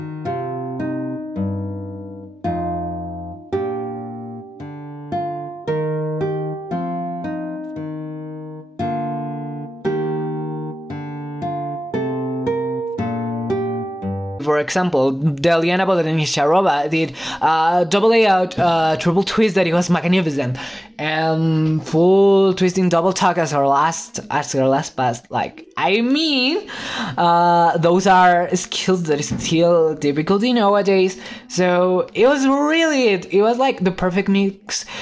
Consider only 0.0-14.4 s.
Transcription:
0, 0, Header, 1, 2, 480
1, 0, Start_track
1, 0, Tempo, 1084991
1, 116, Time_signature, 3, 2, 24, 8
1, 2514, Tempo, 1041667
1, 6528, End_track
2, 0, Start_track
2, 0, Title_t, "Nylon-string guitar"
2, 0, Program_c, 0, 24
2, 0, Note_on_c, 0, 51, 49
2, 0, Note_on_c, 0, 66, 62
2, 104, Note_off_c, 0, 66, 0
2, 108, Note_off_c, 0, 51, 0
2, 111, Note_on_c, 0, 65, 83
2, 114, Note_on_c, 0, 48, 71
2, 115, Note_on_c, 0, 60, 45
2, 349, Note_off_c, 0, 65, 0
2, 352, Note_on_c, 0, 63, 82
2, 506, Note_off_c, 0, 48, 0
2, 601, Note_on_c, 0, 43, 54
2, 985, Note_off_c, 0, 43, 0
2, 1061, Note_off_c, 0, 63, 0
2, 1065, Note_off_c, 0, 60, 0
2, 1081, Note_on_c, 0, 65, 81
2, 1083, Note_on_c, 0, 41, 64
2, 1085, Note_on_c, 0, 63, 46
2, 1464, Note_off_c, 0, 41, 0
2, 1540, Note_off_c, 0, 65, 0
2, 1542, Note_off_c, 0, 63, 0
2, 1560, Note_on_c, 0, 46, 68
2, 1560, Note_on_c, 0, 67, 89
2, 1564, Note_on_c, 0, 62, 49
2, 1940, Note_off_c, 0, 46, 0
2, 2034, Note_on_c, 0, 50, 56
2, 2257, Note_off_c, 0, 67, 0
2, 2265, Note_on_c, 0, 65, 84
2, 2418, Note_off_c, 0, 50, 0
2, 2499, Note_off_c, 0, 65, 0
2, 2510, Note_on_c, 0, 70, 91
2, 2513, Note_on_c, 0, 51, 74
2, 2746, Note_off_c, 0, 70, 0
2, 2756, Note_on_c, 0, 67, 85
2, 2900, Note_off_c, 0, 51, 0
2, 2980, Note_off_c, 0, 62, 0
2, 2986, Note_off_c, 0, 67, 0
2, 2987, Note_on_c, 0, 65, 75
2, 2989, Note_on_c, 0, 53, 70
2, 2993, Note_on_c, 0, 60, 51
2, 3219, Note_off_c, 0, 65, 0
2, 3232, Note_on_c, 0, 63, 85
2, 3373, Note_off_c, 0, 53, 0
2, 3471, Note_on_c, 0, 51, 60
2, 3855, Note_off_c, 0, 51, 0
2, 3930, Note_off_c, 0, 60, 0
2, 3931, Note_off_c, 0, 63, 0
2, 3947, Note_on_c, 0, 65, 94
2, 3951, Note_on_c, 0, 50, 70
2, 3952, Note_on_c, 0, 58, 55
2, 4335, Note_off_c, 0, 50, 0
2, 4411, Note_off_c, 0, 65, 0
2, 4413, Note_off_c, 0, 58, 0
2, 4432, Note_on_c, 0, 51, 73
2, 4434, Note_on_c, 0, 58, 58
2, 4435, Note_on_c, 0, 67, 101
2, 4823, Note_off_c, 0, 51, 0
2, 4918, Note_on_c, 0, 50, 67
2, 5144, Note_off_c, 0, 67, 0
2, 5157, Note_on_c, 0, 65, 86
2, 5304, Note_off_c, 0, 50, 0
2, 5384, Note_off_c, 0, 58, 0
2, 5389, Note_off_c, 0, 65, 0
2, 5396, Note_on_c, 0, 69, 93
2, 5398, Note_on_c, 0, 48, 67
2, 5400, Note_on_c, 0, 60, 57
2, 5629, Note_off_c, 0, 69, 0
2, 5639, Note_on_c, 0, 70, 97
2, 5785, Note_off_c, 0, 48, 0
2, 5864, Note_off_c, 0, 60, 0
2, 5872, Note_off_c, 0, 70, 0
2, 5876, Note_on_c, 0, 62, 56
2, 5879, Note_on_c, 0, 46, 84
2, 5879, Note_on_c, 0, 69, 88
2, 6109, Note_off_c, 0, 69, 0
2, 6116, Note_on_c, 0, 67, 106
2, 6259, Note_off_c, 0, 46, 0
2, 6356, Note_on_c, 0, 43, 62
2, 6528, Note_off_c, 0, 43, 0
2, 6528, Note_off_c, 0, 62, 0
2, 6528, Note_off_c, 0, 67, 0
2, 6528, End_track
0, 0, End_of_file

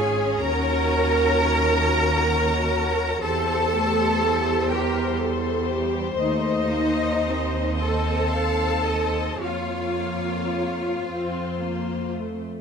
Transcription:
0, 0, Header, 1, 6, 480
1, 0, Start_track
1, 0, Tempo, 956938
1, 182, Time_signature, 6, 3, 24, 8
1, 1621, Tempo, 983607
1, 3061, Tempo, 1083032
1, 5909, End_track
2, 0, Start_track
2, 0, Title_t, "Violin section"
2, 0, Program_c, 0, 48
2, 0, Note_on_c, 0, 80, 91
2, 183, Note_off_c, 0, 80, 0
2, 185, Note_on_c, 0, 82, 106
2, 1602, Note_off_c, 0, 82, 0
2, 1618, Note_on_c, 0, 81, 99
2, 2321, Note_off_c, 0, 81, 0
2, 2333, Note_on_c, 0, 79, 76
2, 2574, Note_off_c, 0, 79, 0
2, 3051, Note_on_c, 0, 75, 84
2, 3754, Note_off_c, 0, 75, 0
2, 3771, Note_on_c, 0, 81, 81
2, 4496, Note_on_c, 0, 77, 65
2, 4498, Note_off_c, 0, 81, 0
2, 5686, Note_off_c, 0, 77, 0
2, 5909, End_track
3, 0, Start_track
3, 0, Title_t, "Violin section"
3, 0, Program_c, 1, 48
3, 0, Note_on_c, 1, 73, 61
3, 1620, Note_off_c, 1, 73, 0
3, 1620, Note_on_c, 1, 72, 72
3, 3758, Note_off_c, 1, 72, 0
3, 3774, Note_on_c, 1, 75, 51
3, 4005, Note_on_c, 1, 77, 55
3, 4008, Note_off_c, 1, 75, 0
3, 4249, Note_off_c, 1, 77, 0
3, 4252, Note_on_c, 1, 75, 49
3, 4496, Note_on_c, 1, 73, 53
3, 4500, Note_off_c, 1, 75, 0
3, 5211, Note_off_c, 1, 73, 0
3, 5234, Note_on_c, 1, 72, 45
3, 5846, Note_off_c, 1, 72, 0
3, 5909, End_track
4, 0, Start_track
4, 0, Title_t, "Cello section"
4, 0, Program_c, 2, 48
4, 0, Note_on_c, 2, 68, 92
4, 183, Note_off_c, 2, 68, 0
4, 188, Note_on_c, 2, 70, 104
4, 1622, Note_on_c, 2, 69, 103
4, 1623, Note_off_c, 2, 70, 0
4, 2323, Note_off_c, 2, 69, 0
4, 2342, Note_on_c, 2, 67, 84
4, 2578, Note_off_c, 2, 67, 0
4, 3064, Note_on_c, 2, 63, 91
4, 3760, Note_off_c, 2, 63, 0
4, 3784, Note_on_c, 2, 69, 84
4, 4502, Note_on_c, 2, 65, 72
4, 4504, Note_off_c, 2, 69, 0
4, 5707, Note_off_c, 2, 65, 0
4, 5909, End_track
5, 0, Start_track
5, 0, Title_t, "Viola section"
5, 0, Program_c, 3, 48
5, 0, Note_on_c, 3, 61, 68
5, 0, Note_on_c, 3, 65, 67
5, 185, Note_off_c, 3, 65, 0
5, 193, Note_on_c, 3, 66, 68
5, 894, Note_off_c, 3, 66, 0
5, 900, Note_on_c, 3, 66, 72
5, 1607, Note_off_c, 3, 66, 0
5, 1618, Note_on_c, 3, 60, 68
5, 1618, Note_on_c, 3, 67, 73
5, 1625, Note_off_c, 3, 61, 0
5, 1859, Note_off_c, 3, 60, 0
5, 1866, Note_on_c, 3, 57, 70
5, 2097, Note_off_c, 3, 57, 0
5, 2100, Note_on_c, 3, 55, 65
5, 2321, Note_off_c, 3, 67, 0
5, 2326, Note_off_c, 3, 55, 0
5, 2332, Note_on_c, 3, 55, 68
5, 2334, Note_on_c, 3, 70, 71
5, 2573, Note_on_c, 3, 69, 64
5, 2575, Note_off_c, 3, 70, 0
5, 2810, Note_on_c, 3, 67, 75
5, 2815, Note_off_c, 3, 69, 0
5, 3043, Note_off_c, 3, 55, 0
5, 3055, Note_on_c, 3, 57, 63
5, 3055, Note_on_c, 3, 72, 60
5, 3057, Note_off_c, 3, 67, 0
5, 3284, Note_off_c, 3, 57, 0
5, 3298, Note_on_c, 3, 58, 66
5, 3535, Note_on_c, 3, 60, 58
5, 3537, Note_off_c, 3, 58, 0
5, 4481, Note_off_c, 3, 72, 0
5, 4501, Note_off_c, 3, 60, 0
5, 4503, Note_on_c, 3, 65, 54
5, 4504, Note_on_c, 3, 58, 53
5, 5214, Note_off_c, 3, 65, 0
5, 5230, Note_off_c, 3, 58, 0
5, 5232, Note_on_c, 3, 60, 57
5, 5451, Note_off_c, 3, 60, 0
5, 5463, Note_on_c, 3, 58, 56
5, 5701, Note_on_c, 3, 57, 53
5, 5705, Note_off_c, 3, 58, 0
5, 5909, Note_off_c, 3, 57, 0
5, 5909, End_track
6, 0, Start_track
6, 0, Title_t, "Double bass section"
6, 0, Program_c, 4, 48
6, 0, Note_on_c, 4, 32, 69
6, 181, Note_off_c, 4, 32, 0
6, 184, Note_on_c, 4, 39, 79
6, 1622, Note_off_c, 4, 39, 0
6, 1623, Note_on_c, 4, 40, 78
6, 3042, Note_off_c, 4, 40, 0
6, 3063, Note_on_c, 4, 39, 72
6, 4484, Note_off_c, 4, 39, 0
6, 4497, Note_on_c, 4, 41, 58
6, 5211, Note_off_c, 4, 41, 0
6, 5222, Note_on_c, 4, 41, 47
6, 5828, Note_off_c, 4, 41, 0
6, 5909, End_track
0, 0, End_of_file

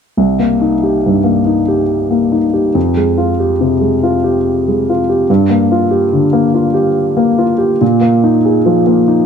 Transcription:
0, 0, Header, 1, 2, 480
1, 0, Start_track
1, 0, Key_signature, -3, "minor"
1, 0, Tempo, 855920
1, 106, Time_signature, 3, 2, 24, 8
1, 2024, Tempo, 839161
1, 3944, Tempo, 855920
1, 5228, End_track
2, 0, Start_track
2, 0, Title_t, "Upright piano"
2, 0, Program_c, 0, 0
2, 97, Note_on_c, 0, 36, 42
2, 209, Control_c, 0, 64, 127
2, 221, Note_on_c, 0, 58, 27
2, 344, Note_on_c, 0, 63, 34
2, 419, Note_off_c, 0, 58, 0
2, 468, Note_on_c, 0, 67, 34
2, 541, Note_off_c, 0, 63, 0
2, 594, Note_on_c, 0, 43, 33
2, 662, Note_off_c, 0, 67, 0
2, 694, Note_on_c, 0, 58, 34
2, 785, Note_off_c, 0, 43, 0
2, 821, Note_on_c, 0, 63, 34
2, 895, Note_off_c, 0, 58, 0
2, 943, Note_on_c, 0, 67, 36
2, 1017, Note_off_c, 0, 63, 0
2, 1182, Note_on_c, 0, 58, 34
2, 1301, Note_on_c, 0, 63, 32
2, 1328, Note_off_c, 0, 67, 0
2, 1376, Note_off_c, 0, 58, 0
2, 1422, Note_on_c, 0, 67, 32
2, 1495, Note_off_c, 0, 63, 0
2, 1519, Note_off_c, 0, 36, 0
2, 1541, Note_on_c, 0, 41, 44
2, 1543, Note_off_c, 0, 67, 0
2, 1555, Control_c, 0, 64, 0
2, 1639, Control_c, 0, 64, 127
2, 1665, Note_on_c, 0, 56, 36
2, 1781, Note_on_c, 0, 65, 39
2, 1856, Note_off_c, 0, 56, 0
2, 1905, Note_on_c, 0, 67, 37
2, 1974, Note_off_c, 0, 65, 0
2, 2022, Note_on_c, 0, 48, 38
2, 2097, Note_off_c, 0, 67, 0
2, 2139, Note_on_c, 0, 56, 37
2, 2217, Note_off_c, 0, 48, 0
2, 2266, Note_on_c, 0, 65, 40
2, 2335, Note_off_c, 0, 56, 0
2, 2385, Note_on_c, 0, 67, 37
2, 2458, Note_off_c, 0, 65, 0
2, 2637, Note_on_c, 0, 56, 39
2, 2759, Note_on_c, 0, 65, 39
2, 2769, Note_off_c, 0, 67, 0
2, 2823, Note_off_c, 0, 56, 0
2, 2873, Note_on_c, 0, 67, 38
2, 2943, Note_off_c, 0, 65, 0
2, 2959, Note_off_c, 0, 41, 0
2, 2988, Note_off_c, 0, 67, 0
2, 2989, Note_on_c, 0, 43, 52
2, 2992, Control_c, 0, 64, 0
2, 3072, Control_c, 0, 64, 127
2, 3104, Note_on_c, 0, 58, 39
2, 3230, Note_on_c, 0, 65, 43
2, 3295, Note_off_c, 0, 58, 0
2, 3340, Note_on_c, 0, 67, 42
2, 3417, Note_off_c, 0, 65, 0
2, 3464, Note_on_c, 0, 50, 40
2, 3533, Note_off_c, 0, 67, 0
2, 3580, Note_on_c, 0, 58, 41
2, 3655, Note_off_c, 0, 50, 0
2, 3701, Note_on_c, 0, 65, 44
2, 3773, Note_off_c, 0, 58, 0
2, 3815, Note_on_c, 0, 67, 41
2, 3894, Note_off_c, 0, 65, 0
2, 4057, Note_on_c, 0, 58, 42
2, 4177, Note_on_c, 0, 65, 43
2, 4199, Note_off_c, 0, 67, 0
2, 4248, Note_off_c, 0, 58, 0
2, 4289, Note_on_c, 0, 67, 44
2, 4368, Note_off_c, 0, 65, 0
2, 4397, Note_off_c, 0, 43, 0
2, 4413, Note_off_c, 0, 67, 0
2, 4418, Note_on_c, 0, 46, 51
2, 4428, Control_c, 0, 64, 0
2, 4512, Control_c, 0, 64, 127
2, 4529, Note_on_c, 0, 58, 38
2, 4657, Note_on_c, 0, 63, 44
2, 4725, Note_off_c, 0, 58, 0
2, 4778, Note_on_c, 0, 68, 39
2, 4849, Note_off_c, 0, 63, 0
2, 4893, Note_on_c, 0, 53, 42
2, 4971, Note_off_c, 0, 68, 0
2, 5010, Note_on_c, 0, 58, 38
2, 5089, Note_off_c, 0, 53, 0
2, 5129, Note_on_c, 0, 63, 40
2, 5210, Note_off_c, 0, 58, 0
2, 5228, Note_off_c, 0, 46, 0
2, 5228, Note_off_c, 0, 63, 0
2, 5228, End_track
0, 0, End_of_file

